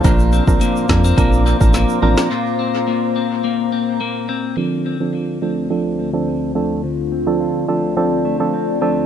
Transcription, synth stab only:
X:1
M:4/4
L:1/16
Q:1/4=106
K:Dm
V:1 name="Synth stab"
[F,CDB]3 [F,CDB]3 [F,CDB]2 [F,CDB]3 [F,CDB]3 [F,CDB]2 | z16 | [F,CDA]3 [F,CDA]3 [F,CDA]2 [F,CDA]3 [F,CDA]3 [F,CDA]2 | z3 [F,CDA]3 [F,CDA]2 [F,CDA]3 [F,CDA]3 [F,CDA]2 |]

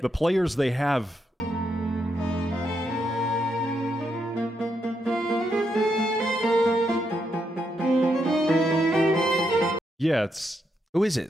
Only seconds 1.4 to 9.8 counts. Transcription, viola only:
X:1
M:6/8
L:1/16
Q:3/8=87
K:Bbm
V:1 name="Viola"
=A,6 A,3 C3 | D6 D3 E F2 | B,2 B,2 B,2 B,2 B,2 B,2 | =A,2 A,2 A,2 B,2 B,2 B,2 |
F,2 F,2 F,2 F,2 F,2 F,2 | =E,2 E,2 E,2 F,2 F,2 F,2 |]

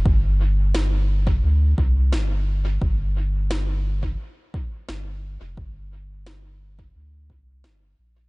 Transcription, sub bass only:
X:1
M:4/4
L:1/16
Q:1/4=87
K:Gm
V:1 name="Sub bass" clef=bass
G,,,8 D,,2 C,,2 G,,,4 | G,,,8 z4 G,,,3 F,,, | G,,,8 D,,2 C,,2 G,,,2 B,,,2 |]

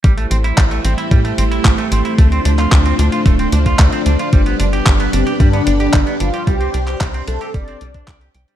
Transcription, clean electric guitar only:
X:1
M:4/4
L:1/16
Q:1/4=112
K:Am
V:1 name="Clean electric guitar"
G, A, C E G, A, C E G, A, C E G, A, C E | A, C D F A, C D F A, C D F A, C D F | G, B, D G G, B, D G G, B, D G G, B, D G | G, C D G G, C D G G, C G, D d G g G, |]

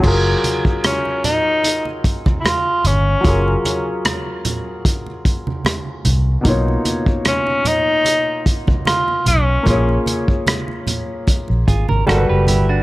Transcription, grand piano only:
X:1
M:4/4
L:1/8
Q:"Swing 16ths" 1/4=75
K:F#
V:1 name="Grand piano"
[F,EGA]8 | [F,EGA]8 | [B,,A,DEc]8 | [A,EGc]6 [=G,F=A^AB]2 |]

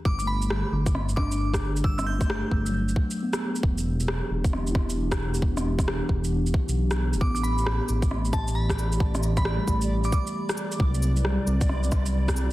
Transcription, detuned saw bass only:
X:1
M:4/4
L:1/16
Q:"Swing 16ths" 1/4=134
K:G
V:1 name="Detuned saw bass" clef=bass
G,,,4 G,,, z G,,,4 G,,,6 | G,,,4 G,,, z G,,,4 z6 | E,,,4 E,,, z E,,,4 E,,,6 | E,,,4 E,,, z E,,,4 z B,,, B,,,3 E,,, |
A,,,4 A,,, z A,,,4 A,,,6 | A,,,4 A,,, z A,,,4 z6 | C,,4 C,, z C,,4 C,,6 |]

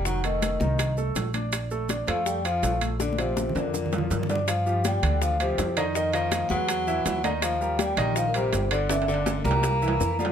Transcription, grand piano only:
X:1
M:4/4
L:1/8
Q:1/4=163
K:Bb
V:1 name="Grand piano"
[E,E] [A,A]2 [E,E]2 [A,A]2 [Dd]- | [Dd] [A,A] [Dd] [A,A]2 [F,F] [A,A]2 | [D,D] [F,F]2 [D,D]2 [F,F]2 [Dd] | [K:Gm] z [F,FG]2 [D,Dd]2 [F,FG]2 [E,Ee] |
[E,Ee] [E,Ee]2 [_A,_A=B]2 [=E,=E=e]2 [_E,_E_e]- | [E,Ee] [G,GB]2 [E,Ee]2 [G,GB]2 [D,Dd] | [D,Dd] [D,Dd]2 [G,GB]2 [=E,=E=e]2 [F,Ff] |]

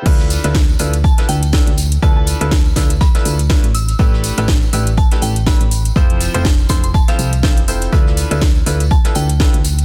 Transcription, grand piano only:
X:1
M:4/4
L:1/16
Q:"Swing 16ths" 1/4=122
K:Ddor
V:1 name="Grand piano"
[D,DEFAB]3 [D,DEFAB] z2 [D,DEFAB] z2 [D,DEFAB]2 z [D,DEFAB] z3 | [D,DEFAB]3 [D,DEFAB] z2 [D,DEFAB] z2 [D,DEFAB]2 z [A,DEFAB] z3 | [A,DEGAB]3 [A,DEGAB] z2 [A,DEGAB] z2 [A,DEGAB]2 z [A,DEGAB] z3 | [F,CEFAc]3 [F,CEFAc] z2 [F,CEFAc] z2 [F,CEFAc]2 z [F,CEFAc] z [CEFAc]2 |
[D,DEFAB]3 [D,DEFAB] z2 [D,DEFAB] z2 [D,DEFAB]2 z [D,DEFAB] z3 |]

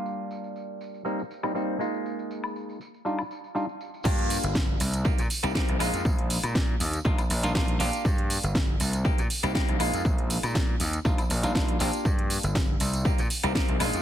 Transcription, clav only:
X:1
M:4/4
L:1/16
Q:"Swing 16ths" 1/4=120
K:Eb
V:1 name="Clav"
[G,B,DF]8 [G,B,CE] z2 [G,B,CE] [G,B,CE]2 [A,B,EF]2- | [A,B,EF]6 z2 [G,DEF] z3 [G,DEF] z3 | [B,DFG]6 z2 [B,CEG] z2 [B,CEG] [B,CEG]2 [A,B,EF]2- | [A,B,EF]6 z2 [G,DEF] z2 [G,DEF] [G,DEF]2 [B,DFG]2- |
[B,DFG]8 [B,CEG] z2 [B,CEG] [B,CEG]2 [A,B,EF]2- | [A,B,EF]6 z2 [G,DEF] z2 [G,DEF] [G,DEF]2 [B,DFG]2- | [B,DFG]8 [B,CEG] z2 [B,CEG] [B,CEG]2 [A,B,EF]2 |]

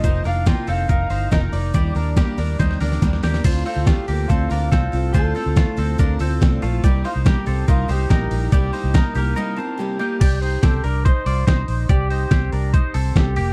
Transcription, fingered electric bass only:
X:1
M:4/4
L:1/16
Q:1/4=142
K:Dphr
V:1 name="Fingered electric bass" clef=bass
F,,,2 F,,,3 z F,,,2 F,,,2 G,,,2 F,,,2 F,,,2 | E,,2 E,,3 z E,,2 E,,2 D,,2 E,,2 E,,2 | D,,2 z D,,2 z D,,2 D,,2 D,,2 C,,2 C,,2 | D,,2 z D,,2 z D,,2 D,,2 D,,2 C,,2 B,,,2 |
C,,2 z C,,2 z C,,2 C,,2 C,,2 B,,,2 B,,,2 | C,,2 z C,,2 z C,,2 z8 | C,,4 C,,2 C,,3 z C,,2 C,,2 B,,,2 | C,,4 C,,2 C,,3 z C,,2 C,,2 F,,,2 |]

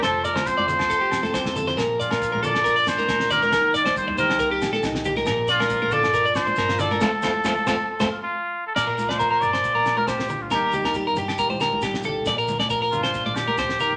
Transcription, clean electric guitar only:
X:1
M:4/4
L:1/16
Q:1/4=138
K:Bb
V:1 name="Clean electric guitar"
c2 d c2 d z2 A G2 A c2 A c | B2 d B2 B A2 B d2 B B2 d B | B2 d c2 z c2 B G2 A z2 G B | B2 d B2 B A2 B d2 z B2 d B |
[FAc] z [FAc] z [FAc] z [FAc] z2 [FAc] z6 | d B2 d B B2 c2 B2 B c2 z2 | B2 G B G B G G B c B2 G2 A2 | d B2 d B B2 c2 d2 B c2 B2 |]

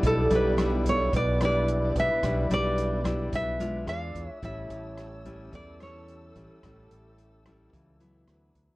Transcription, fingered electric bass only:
X:1
M:4/4
L:1/16
Q:1/4=109
K:Amix
V:1 name="Fingered electric bass" clef=bass
B,,,2 B,,,6 B,,,6 B,,, z | B,,,2 B,,,6 B,,,4 E,,2 E,, z | A,,,2 A,,,6 E,,6 A,,, z | A,,,2 A,,,6 C,,4 D,,2 D,, z |]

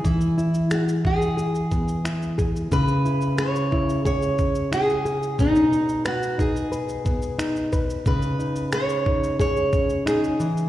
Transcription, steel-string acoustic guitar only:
X:1
M:4/4
L:1/8
Q:1/4=90
K:C#dor
V:1 name="Steel-string acoustic guitar"
E2 F G4 z | B2 c2 c2 G2 | D2 F G4 z | B2 c2 c2 G2 |]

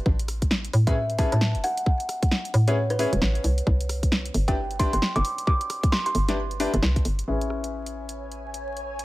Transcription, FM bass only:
X:1
M:4/4
L:1/16
Q:"Swing 16ths" 1/4=133
K:A
V:1 name="FM bass" clef=bass
A,,,6 A,,4- A,, A,,2 E,,, z2 | z6 A,,4- A,, E,,, A,,, z =C,, z | =C,,6 =G,,,4- G,,, G,,, z G,,, z2 | z6 =G,,,4- G,,, G,,, =C,, z G,,, z |
A,,,16 |]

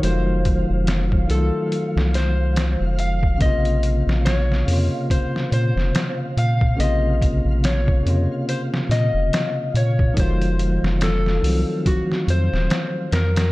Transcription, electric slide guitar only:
X:1
M:4/4
L:1/8
Q:"Swing 16ths" 1/4=71
K:Bbm
V:1 name="Electric slide guitar"
c3 =A2 c2 f | e2 d2 c c2 f | e2 d2 c e2 d | c2 =A2 G c2 B |]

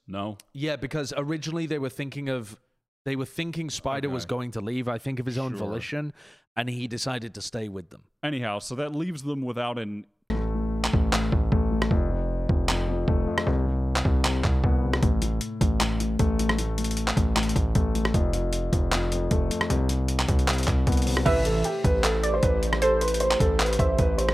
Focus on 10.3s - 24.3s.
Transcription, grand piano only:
X:1
M:4/4
L:1/8
Q:1/4=154
K:Am
V:1 name="Grand piano" clef=bass
[A,,A,] A,,2 A,, A,, A,, A, A,, | F,, F,,2 F,, F,, F,, A, F,, | C, C,2 C, C, C, B, C, | A,, A,,2 A,, A,, A,, A, A,, |
A,, A,,2 A,, A,, A,, A, A,, | F,, F,,2 F,, F,, F,, A, F,, | C, C,2 C, C, C, B, C, | z8 |
z8 |]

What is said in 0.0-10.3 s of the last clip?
No, Yeah, because originally they were thinking of they were thinking Spider was going to leave, I think of his own Sure. volition, and he decided to stay with them. Anyhow, so that leaves them without an